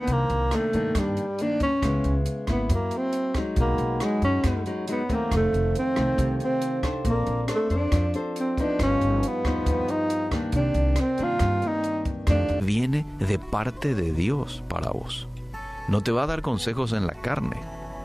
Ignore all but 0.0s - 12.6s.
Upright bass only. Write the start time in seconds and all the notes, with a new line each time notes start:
0.08 C2
0.30 C2
0.74 G2
0.95 G2
1.83 C#2
2.04 C#2
2.47 G#1
2.69 F#2
3.57 B1
3.78 B1
4.22 F#2
4.44 F#2
5.31 F1
5.53 F1
5.97 C2
6.18 C2
7.05 A#1
7.27 A#1
7.70 F2
7.92 F2
8.79 G1
9.01 G1
9.44 D#2
9.66 D#2
10.53 C2
10.74 C2
11.19 G2
11.40 G2
12.27 F2
12.49 F2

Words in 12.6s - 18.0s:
viene de parte de Dios para vos. No te va a dar consejos en la carne,